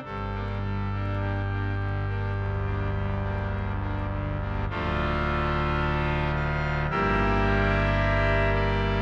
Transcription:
<<
  \new Staff \with { instrumentName = "Pipe organ" } { \time 4/4 \key g \minor \tempo 4 = 53 a'4 g'2 r4 | \key d \minor <d' f' a'>4. f''8 <g' bes' e''>4. d''8 | }
  \new Staff \with { instrumentName = "Pipe organ" } { \time 4/4 \key g \minor << { g,16 <bes d'>16 g16 <bes d'>8 <bes d'>16 d16 <bes d'>16 d,16 <bes d'>16 g16 <bes d'>8 <bes d'>16 d16 <bes d'>16 | \key d \minor <d, f a>2 <g, g bes e'>2 | } \\ { g,,2 d,,2 | d,,2 g,,2 | } >> }
>>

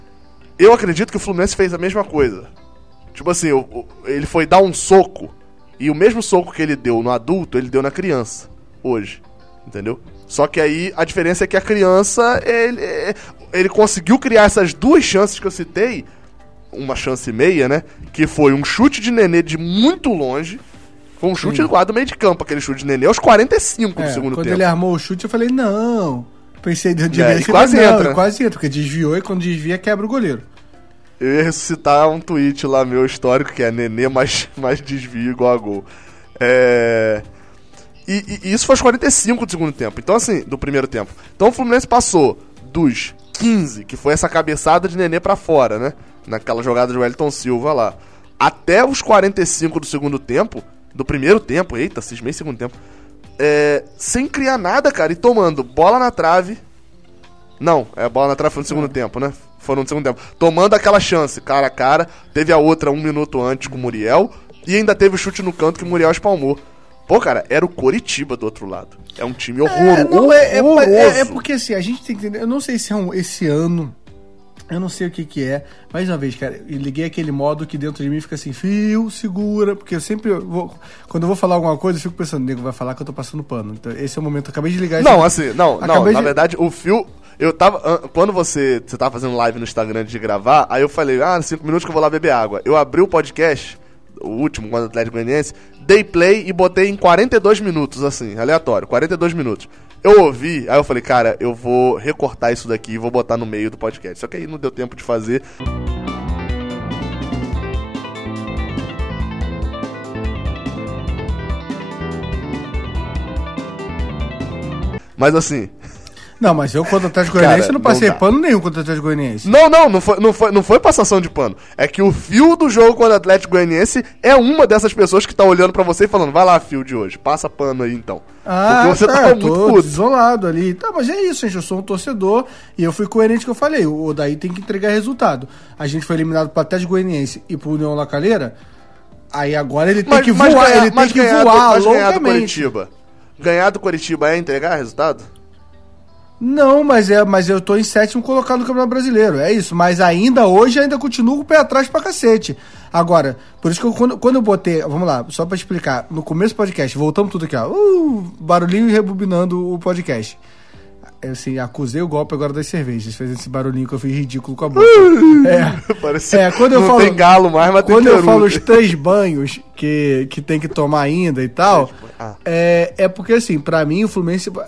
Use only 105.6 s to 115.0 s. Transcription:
<<
  \new Staff \with { instrumentName = "Clean electric guitar" } { \time 9/8 \key a \minor \tempo 4. = 96 d''16 b'16 c''8 d''16 b'8 g'16 b'16 d''16 d''8 b'16 a'16 c''16 d''16 f''16 a'16 | r16 g'16 c''16 a'16 c''16 b'16 a'16 g'8 c''16 g'16 a'16 c''16 e''16 a'16 b'8 a'16 | b'16 c''16 a'16 d''16 c''16 b'16 g'16 a'16 b'16 c''16 d''16 e''16 e''16 c''8 d''16 e''16 a'16 | r16 g'16 d''16 b'16 d''16 b'16 a'16 g'8 b'16 g'16 a'16 b'16 d''16 a'16 b'8 a'16 |
b'16 c''16 a'16 d''16 c''16 b'16 g'16 a'16 b'16 c''16 d''16 e''16 e''16 c''8 d''16 e''16 a'16 | }
  \new Staff \with { instrumentName = "Clean electric guitar" } { \time 9/8 \key a \minor << { r8 f'8 a'8 c'16 d'8. f'8 d'8 f'4 | <a c' g' c''>8 c'8 g'8 c'8 g'8 d''8 c'8 g'8 c''8 | c''8 c'8 g'8 c'8 g'8 d''8 c'8 g'8 a'16 c''16 | b'8 c'16 d'16 e'16 g'16 d'8 g'8 c''8 d'8 g'8 b'8 |
b'8 d'8 g'8 d'8 g'8 c''2 | } \\ { b,4 b4. f4. b,8 | a,4 a4. e4. a,8 | a,4 a4. e4. a,8 | e4 g4. b,4. e8 |
e4 g4. b,8 e8 f8 g8 | } >> }
  \new Staff \with { instrumentName = "Picked electric bass" } { \clef bass \time 9/8 \key a \minor b,,8 r16 b,,8. f,8 b,8. a,,8 b,,8. b,,16 r16 | a,,8 r4 r16 a,8 a,,8 g,,8 r8 a,,16 a,,8 | e,8 r4 r16 a,8 g,,8 r16 c,16 a,16 g,,8 f,,8 | e,,8 r4 r16 e,8 e,,8 d,8 r8 e,,16 e,,8 |
b,,8 r4 r16 e,8 d,8 r16 g,,16 e,16 d,8 b,,8 | }
  \new DrumStaff \with { instrumentName = "Drums" } \drummode { \time 9/8 <hh bd>8 <hh bd>8 <hh sn>8 <hh bd>8 <hh bd>8 hh8 sn16 sn8 sn16 sn16 sn16 | <hh bd>8 <hh bd sn>8 <hh sn>8 hh8 hh8 <hh bd>8 <hh sn>8 <hh bd>8 <hh bd sn>8 | <hh bd>8 <hh bd>8 <hh sn>8 <hh sn>8 <hh bd>8 <hh bd>8 <hh sn>8 hh8 <hh bd>8 | <hh bd>8 <hh bd>8 <hh sn>8 <hh sn>8 hh8 <hh bd sn>8 <hh sn>8 <hh bd>8 <hh bd>8 |
<hh bd>8 <hh bd>8 <hh sn>8 <hh sn>8 <hh bd>8 <hh bd>8 <hh sn>8 <hh sn>8 <hh bd>8 | }
>>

